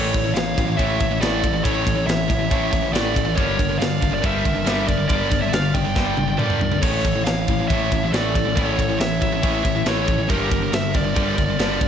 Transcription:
Already playing: picked electric bass A1, distorted electric guitar A2 E3 A3, lead electric guitar A4 C#5
0.13 distorted electric guitar A2 E3, kick, ride
0.24 distorted electric guitar A2 E3
0.31 distorted electric guitar A2 E3, lead electric guitar C#5 F5
0.35 picked electric bass A1, snare, ride
0.57 picked electric bass A1, distorted electric guitar A2 E3, kick, ride
0.68 distorted electric guitar A2 E3
0.76 picked electric bass A1, distorted electric guitar A2 E3 A3, lead electric guitar C#5 E5, kick, ride
1.00 picked electric bass A1, distorted electric guitar A2 E3, kick, ride
1.10 distorted electric guitar A2 E3
1.20 picked electric bass A1, distorted electric guitar A2 E3 A3, lead electric guitar A4 D5, snare, ride
1.44 distorted electric guitar A2 E3, kick, ride
1.53 distorted electric guitar A2 E3
1.63 picked electric bass A1, distorted electric guitar A2 E3 A3, lead electric guitar A4 C#5, kick, ride
1.85 distorted electric guitar A2 E3, kick, ride
1.95 distorted electric guitar A2 E3
2.06 picked electric bass A1, distorted electric guitar A2 E3, lead electric guitar C#5 E5, snare, ride
2.29 picked electric bass A1, distorted electric guitar A2 E3, kick, ride
2.38 distorted electric guitar A2 E3
2.50 picked electric bass A1, distorted electric guitar A2 E3 A3, kick, ride
2.71 picked electric bass A1, distorted electric guitar A2 E3, kick, ride
2.82 distorted electric guitar A2 E3
2.92 picked electric bass A1, distorted electric guitar A2 E3 A3, lead electric guitar A4 D5, snare, ride
3.14 distorted electric guitar A2 E3, kick, ride
3.25 distorted electric guitar A2 E3
3.34 picked electric bass G1, distorted electric guitar G2 D3 G3, lead electric guitar A#4 C#5, kick, ride
3.59 distorted electric guitar G2 D3, kick, ride
3.70 distorted electric guitar G2 D3
3.78 picked electric bass G1, distorted electric guitar G2 D3, lead electric guitar D5 F5, snare, ride
4.00 picked electric bass G1, distorted electric guitar G2 D3, kick, ride
4.11 distorted electric guitar G2 D3, lead electric guitar A#4 D5
4.19 distorted electric guitar G2 D3 G3, lead electric guitar A#4
4.24 picked electric bass G1, lead electric guitar E5, kick, ride
4.44 picked electric bass G1, distorted electric guitar G2 D3, kick, ride
4.55 distorted electric guitar G2 D3
4.65 picked electric bass G1, distorted electric guitar G2 D3 G3, snare, ride
4.84 distorted electric guitar G2 D3, lead electric guitar A#4 D5
4.89 kick, ride
4.97 distorted electric guitar G2 D3
5.08 picked electric bass G1, distorted electric guitar G2 D3 G3, lead electric guitar A#4 D5, kick, ride
5.30 distorted electric guitar G2 D3, kick, ride
5.39 distorted electric guitar G2 D3, lead electric guitar C#5 E5
5.48 lead electric guitar D5
5.52 picked electric bass G1, distorted electric guitar G2 D3, lead electric guitar F5, snare, ride
5.69 lead electric guitar D5
5.74 picked electric bass G1, distorted electric guitar G2 D3, lead electric guitar G5, kick, ride
5.86 distorted electric guitar G2 D3
5.95 picked electric bass G1, distorted electric guitar G2 D3 G3, kick, snare
6.17 picked electric bass G1, distorted electric guitar G2 D3, high tom
6.28 distorted electric guitar G2 D3
6.39 picked electric bass G1, distorted electric guitar G2 D3 G3, lead electric guitar A#4 D5, mid tom
6.50 mid tom
6.61 distorted electric guitar G2 D3, floor tom
6.71 distorted electric guitar G2 D3, floor tom
6.79 lead electric guitar A4 C#5, kick, crash, ride
6.83 picked electric bass A1, distorted electric guitar A2 E3 A3
7.05 distorted electric guitar A2 E3, kick, ride
7.16 distorted electric guitar A2 E3
7.24 picked electric bass A1, distorted electric guitar A2, lead electric guitar C#5 F5, snare, ride
7.29 distorted electric guitar E3
7.48 picked electric bass A1, distorted electric guitar A2 E3, kick, ride
7.61 distorted electric guitar A2 E3
7.68 picked electric bass A1, lead electric guitar C#5 E5, kick, ride
7.72 distorted electric guitar A2 E3 A3
7.91 picked electric bass A1, distorted electric guitar A2 E3, kick, ride
8.04 distorted electric guitar A2 E3
8.12 picked electric bass A1, distorted electric guitar A2 E3 A3, lead electric guitar A4 D5, snare, ride
8.35 distorted electric guitar A2 E3, kick, ride
8.47 distorted electric guitar A2 E3
8.53 picked electric bass A1, distorted electric guitar A2, lead electric guitar A4 C#5, kick, ride
8.58 distorted electric guitar E3 A3
8.78 distorted electric guitar A2 E3, kick, ride
8.88 distorted electric guitar A2 E3
8.98 picked electric bass A1, distorted electric guitar A2 E3, lead electric guitar C#5 E5, snare, ride
9.21 picked electric bass A1, distorted electric guitar A2 E3, kick, ride
9.32 distorted electric guitar A2 E3
9.42 picked electric bass A1, distorted electric guitar A2 E3 A3, kick, ride
9.64 picked electric bass A1, distorted electric guitar A2 E3, kick, ride
9.75 distorted electric guitar A2 E3
9.85 picked electric bass A1, distorted electric guitar A2 E3 A3, lead electric guitar A4 C#5, snare, ride
10.07 distorted electric guitar A2 E3, kick, ride
10.18 distorted electric guitar A2 E3
10.28 picked electric bass G1, distorted electric guitar G2 D3 G3, lead electric guitar G4 A#4, kick, ride
10.50 distorted electric guitar G2 D3, kick, ride
10.60 distorted electric guitar G2 D3
10.72 picked electric bass G1, distorted electric guitar G2 D3, lead electric guitar A#4 E5, snare, ride
10.92 picked electric bass G1, distorted electric guitar G2 D3, lead electric guitar A#4, kick, ride
10.97 lead electric guitar D5
11.03 distorted electric guitar G2 D3
11.14 picked electric bass G1, distorted electric guitar G2 D3 G3, kick, ride
11.36 picked electric bass G1, distorted electric guitar G2 D3, kick, ride
11.48 distorted electric guitar G2 D3
11.58 picked electric bass G1, distorted electric guitar G2 D3 G3, snare, ride
11.81 distorted electric guitar G2 D3, kick, ride

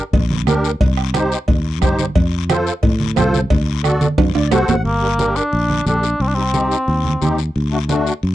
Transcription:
0.13 fingered electric bass A#1, bombo low, cowbell, high conga, low conga, long guiro
0.30 high conga
0.47 fingered electric bass D2, accordion D4 G4 A#4, bombo rim, high conga, low timbale, short guiro
0.64 short guiro
0.80 fingered electric bass C2, bombo low, cowbell, high conga, low conga, long guiro
0.97 bombo rim
1.14 accordion D#4 G4 C5, bombo rim, high conga, short guiro
1.32 short guiro
1.48 fingered electric bass D#2, bombo low, cowbell, high conga, low conga, long guiro
1.81 fingered electric bass G2, accordion D#4 G4 C5, bombo low, bombo rim, high conga, low conga, short guiro
1.99 high conga, short guiro
2.15 fingered electric bass F2, bombo low, cowbell, high conga, low conga, long guiro
2.49 accordion F4 A4 C5, bombo rim, high conga, short guiro
2.67 short guiro
2.83 fingered electric bass A2, bombo low, cowbell, high conga, low conga, long guiro
3.00 high conga
3.16 fingered electric bass C2, accordion F4 A4 C5, bombo rim, high conga, low conga, low timbale, short guiro
3.34 high conga, short guiro
3.50 fingered electric bass D2, bombo low, cowbell, high conga, low conga, long guiro
3.83 accordion F#4 A4 D5, bombo rim, high conga, short guiro
4.01 high conga, short guiro
4.18 fingered electric bass F#2, bombo low, cowbell, high conga, high timbale, long guiro
4.35 fingered electric bass D2, accordion D5, high timbale
4.51 fingered electric bass C2, accordion F#4 A4 C5 F#5, bombo rim, low conga, low timbale, short guiro
4.68 fingered electric bass A1, low conga, low timbale, short guiro
4.85 fingered electric bass G1, cor anglais A#3, high conga, long guiro
5.02 accordion D4 G4 A#4
5.18 accordion D4 G4 A#4, high conga, short guiro
5.36 cor anglais D4, short guiro
5.53 fingered electric bass A#1, high conga, long guiro
5.70 high conga
5.86 fingered electric bass A#1, accordion D4 G4 A4, cor anglais D4, high conga, short guiro
6.03 short guiro
6.20 fingered electric bass C2, cor anglais C4, high conga, long guiro
6.28 cor anglais D4
6.35 cor anglais C4, accordion C4 D#4 G4
6.53 accordion C4 D#4 G4, high conga, short guiro
6.71 short guiro
6.88 fingered electric bass D#2, high conga, long guiro
7.05 high conga
7.21 fingered electric bass D#2, accordion C4 D#4 G4, high conga, short guiro
7.38 short guiro
7.56 fingered electric bass D2, high conga, long guiro
7.72 accordion A3 D4 F#4
7.89 accordion A3 D4 F#4, high conga, short guiro
8.07 short guiro
8.23 fingered electric bass F#2, high conga, long guiro

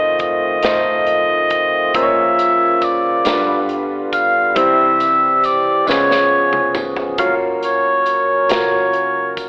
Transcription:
Already playing: fingered electric bass F1, tonewheel organ D#3 A3 C4 F4, grand piano A3 D#4 F4 C5, oboe D#5
0.19 oboe D#5, kick, closed hi-hat
0.63 fingered electric bass F1, grand piano A3 D#4 F4 C5, tonewheel organ C4, snare, closed hi-hat
1.07 closed hi-hat
1.50 kick, closed hi-hat
1.94 fingered electric bass A#1, grand piano A#2 A#3 C#4 F4 C5, tonewheel organ C#3 F3 A#3 F4, oboe E5, kick, closed hi-hat
2.03 grand piano C#5
2.39 closed hi-hat, tambourine
2.82 oboe D5, kick, closed hi-hat, tambourine
3.24 fingered electric bass G1, grand piano G2 G3 D4 F4 A#4, tonewheel organ D3 G3 B3, snare, closed hi-hat, tambourine
3.33 grand piano B4
3.69 closed hi-hat
4.13 oboe F5, kick, closed hi-hat, tambourine
4.55 fingered electric bass C2, grand piano C3 G3 C4 E4 C5, tonewheel organ E3 C4 G4, oboe E5, kick, closed hi-hat
5.00 closed hi-hat, tambourine
5.44 oboe D5, closed hi-hat, tambourine
5.87 fingered electric bass C#2, grand piano C#3 G#3 C#4 F4 B4, tonewheel organ F3 B3 C#4 G#4, oboe C#5, snare, tambourine
6.11 snare
6.53 mid tom
6.75 mid tom, tambourine
6.96 floor tom
7.18 fingered electric bass F#1, tonewheel organ F#3 C#4 A#4, grand piano A3 F4 F#4 C#5, oboe F5, kick, closed hi-hat
7.24 grand piano A#3
7.63 oboe C#5, closed hi-hat, tambourine
8.06 closed hi-hat, tambourine
8.49 fingered electric bass C#2, grand piano A#3 F4 F#4 A#4, oboe C#5, snare, closed hi-hat, tambourine
8.93 closed hi-hat
9.37 kick, closed hi-hat, tambourine

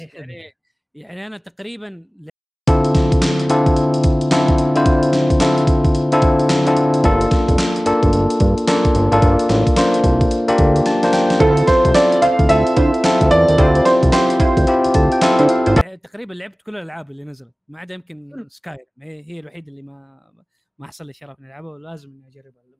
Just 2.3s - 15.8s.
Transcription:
2.68 tine electric piano D3 C4 E4 F4 A4, kick, closed hi-hat
2.85 closed hi-hat
2.95 kick, snare, closed hi-hat
3.12 kick, closed hi-hat
3.22 snare, clap, closed hi-hat
3.40 closed hi-hat
3.49 tine electric piano D3 C4 E4 F4 A4, closed hi-hat
3.66 kick, closed hi-hat
3.76 closed hi-hat
3.94 closed hi-hat
4.04 kick, closed hi-hat
4.21 closed hi-hat
4.31 tine electric piano D3 C4 E4 F4 A4, snare, clap, closed hi-hat
4.48 kick, closed hi-hat
4.58 closed hi-hat
4.76 tine electric piano D3 C4 E4 F4 C5, closed hi-hat
4.86 kick, closed hi-hat
5.03 closed hi-hat
5.13 snare, closed hi-hat
5.30 kick, closed hi-hat
5.40 tine electric piano D3 C4 E4 F4 A4, snare, clap, closed hi-hat
5.58 closed hi-hat
5.67 kick, closed hi-hat
5.85 kick, closed hi-hat
5.95 closed hi-hat
6.12 tine electric piano D3 C4 E4 F4 A4, closed hi-hat
6.22 kick, closed hi-hat
6.39 closed hi-hat
6.49 snare, clap, closed hi-hat
6.67 tine electric piano D3 C4 E4 F4 A4, closed hi-hat
6.77 closed hi-hat
6.94 closed hi-hat
7.04 analog synth bass G1, tine electric piano A#3 D4 F4 A4, kick, closed hi-hat
7.21 closed hi-hat
7.31 kick, snare, closed hi-hat
7.49 analog synth bass F1, kick, closed hi-hat
7.58 snare, clap, closed hi-hat
7.76 closed hi-hat
7.86 analog synth bass G1, tine electric piano A#3 D4 F4 A4, closed hi-hat
8.03 analog synth bass G1, kick, closed hi-hat
8.13 analog synth bass G1, closed hi-hat
8.30 closed hi-hat
8.40 analog synth bass G2, kick, closed hi-hat
8.58 closed hi-hat
8.68 tine electric piano A#3 D4 F4 A4, snare, clap, closed hi-hat
8.85 kick, closed hi-hat
8.95 analog synth bass G1, closed hi-hat
9.12 analog synth bass G#1, tine electric piano A#3 D4 F4 A4, closed hi-hat
9.22 analog synth bass G1, kick, closed hi-hat
9.39 closed hi-hat
9.49 analog synth bass A1, snare, closed hi-hat
9.67 kick, closed hi-hat
9.76 tine electric piano A#3 D4 F4 C5, snare, clap, closed hi-hat
9.94 closed hi-hat
10.04 analog synth bass C2, kick, closed hi-hat
10.21 kick, closed hi-hat
10.31 closed hi-hat
10.48 analog synth bass D2, tine electric piano A#3 D4 F4 G4, closed hi-hat
10.58 analog synth bass D2, kick, closed hi-hat
10.76 closed hi-hat
10.86 tine electric piano A5, snare, closed hi-hat
11.03 tine electric piano A#3 D4 F4 C5, snare, closed hi-hat
11.13 tine electric piano G5, snare, closed hi-hat
11.30 snare, closed hi-hat
11.40 analog synth bass D2, tine electric piano C4 E4 F4 A4, analog polysynth E4 F4 C5, grand piano A4, kick, closed hi-hat
11.57 closed hi-hat
11.67 grand piano C5, kick, snare, closed hi-hat
11.85 analog synth bass C2, kick, closed hi-hat
11.94 tine electric piano C4 E4 F4 A4, grand piano D5, snare, clap, closed hi-hat
12.12 closed hi-hat
12.22 analog synth bass D2, analog polysynth E4 F4 C5, grand piano F5, closed hi-hat
12.39 analog synth bass D2, kick, closed hi-hat
12.49 analog synth bass D2, tine electric piano C4 E4 F4 A4, grand piano E5, closed hi-hat
12.67 closed hi-hat
12.76 analog synth bass D3, analog polysynth E4 F4 C5, kick, closed hi-hat
12.94 closed hi-hat
13.04 tine electric piano C4 E4 F4 A4, snare, clap, closed hi-hat
13.21 analog synth bass D2, kick, closed hi-hat
13.31 analog synth bass E2, grand piano D5, closed hi-hat
13.48 analog synth bass D#2, closed hi-hat
13.58 analog synth bass D2, tine electric piano C4 E4 F4 G4, analog polysynth E4 F4 C5, kick, closed hi-hat
13.75 closed hi-hat
13.85 grand piano C5, snare, closed hi-hat
14.03 analog synth bass C2, kick, closed hi-hat
14.13 tine electric piano C4 E4 F4 G4, grand piano C5, snare, clap, closed hi-hat
14.30 closed hi-hat
14.40 analog synth bass D2, analog polysynth E4 F4 C5, kick, closed hi-hat
14.57 analog synth bass D2, kick, closed hi-hat
14.67 tine electric piano C4 E4 F4 G4, closed hi-hat
14.85 analog synth bass D2, closed hi-hat
14.94 analog synth bass D2, tine electric piano A5, kick, closed hi-hat
15.12 tine electric piano G5, closed hi-hat
15.22 tine electric piano C4 E4 F4 A4 F5, snare, clap, closed hi-hat
15.39 analog synth bass D3, analog polysynth E4 F4 C5, closed hi-hat
15.49 tine electric piano F5, closed hi-hat
15.66 analog synth bass G#1, analog polysynth E4 F4 C5, closed hi-hat
15.76 analog synth bass G1, analog polysynth A#3 F4 A4, tine electric piano A#3 D4 F4 A4, kick, closed hi-hat

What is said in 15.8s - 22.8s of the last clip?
تقريبا لعبت كل الألعاب اللي نزلت ما عدا يمكن Skyrim هي الوحيدة اللي ما ما حصل لي شرف إني ألعبها ولازم إني أجربها.